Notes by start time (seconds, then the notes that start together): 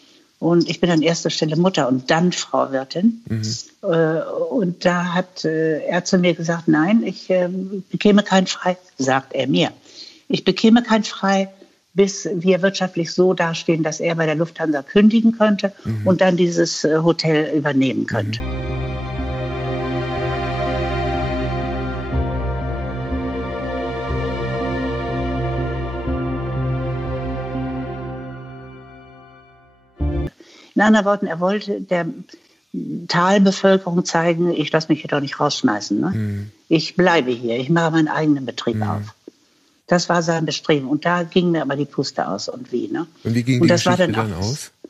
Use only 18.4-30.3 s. Already playing: C2 C3 F4 G4 D#5 F5 C6 D6 D#6
18.69 C3
19.18 C4, taiko
19.67 C4
20.17 C3, taiko
20.66 C4
21.14 C3 G5, taiko
21.63 C3
22.12 C2 C3 F4 A#4 D5 F5 A#5 D6 A6, taiko
22.61 C3
23.11 C4 F6, taiko
23.61 C4
24.09 C3, taiko
24.60 C4
25.08 C3, taiko
25.58 C3
26.05 C3 G4 C5, taiko
26.56 C3
27.05 C4, taiko
27.55 C4
27.89 F#6
29.99 D2 A2 D3 C4 D4 F4 A4 C5 D5 F5 D6, taiko, sub drop